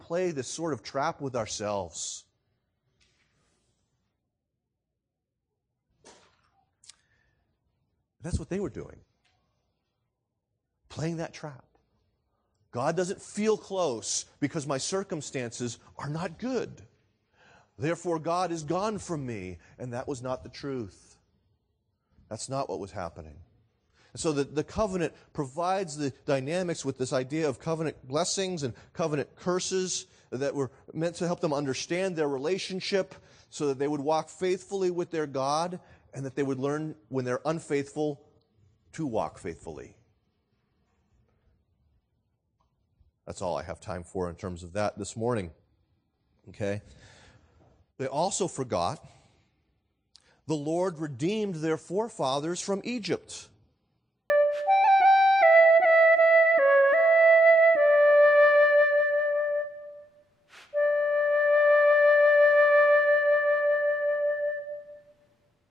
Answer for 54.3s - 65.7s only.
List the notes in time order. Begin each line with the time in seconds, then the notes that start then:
Already playing: D5
54.67 G5
54.84 G5 A5
55.01 F#5 G5
55.42 E5
55.81 F#5
55.85 E5
56.17 E5
56.54 E5
56.59 C#5
56.94 E5
57.76 D5
60.74 D5